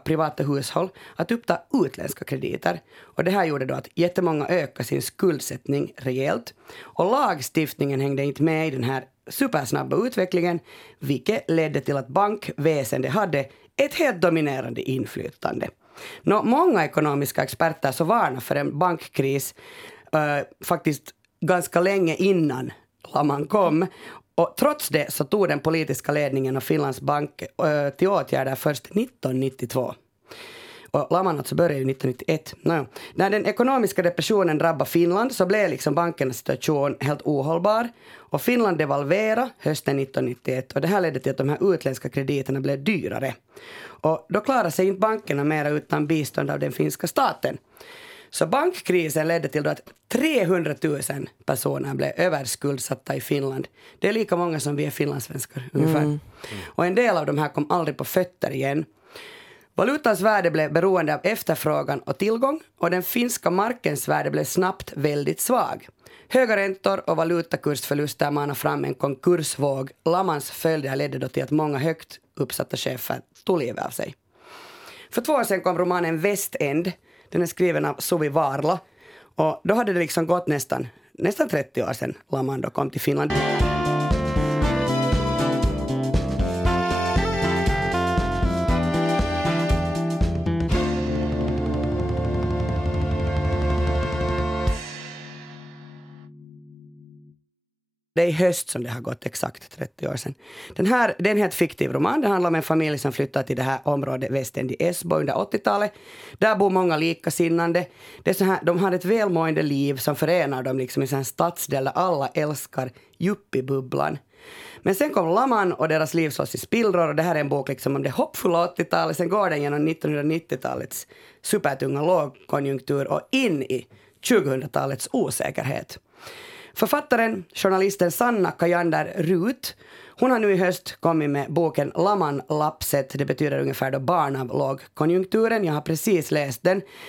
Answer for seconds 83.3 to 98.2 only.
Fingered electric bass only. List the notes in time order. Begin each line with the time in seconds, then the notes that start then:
83.35 D3
83.61 D2
83.86 D3
84.11 D2
84.36 D3
84.62 C2
84.88 C3
85.13 C2
85.39 C3
85.64 C2
85.89 C3
86.14 C2
86.40 F2
86.91 F2
87.16 F1
87.42 F2
87.67 F1
87.92 F2
88.18 F1
88.43 F2
88.69 E2
88.94 E3
89.20 E2
89.45 E3
89.71 E2
89.95 E3
90.21 E2
90.46 E3
90.72 D2